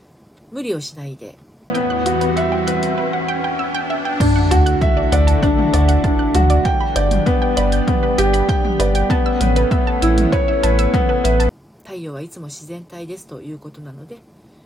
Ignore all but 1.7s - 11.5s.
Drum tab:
CC |----------------|x---------------|----------------|----------------|
HH |x-xxx-xx--------|x-xxx-xxx-xxx-xx|x-xxx-xxx-xxx-xx|x-xxx-xxx-xxx-xx|
T2 |-o----o---------|----o----o----o-|---o----o----o--|--o----o----o---|
BD |----------------|o---o---o---o---|o---o---o---o---|o---o---o---o---|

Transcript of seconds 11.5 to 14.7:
太陽はいつも自然体ですということなので、うん、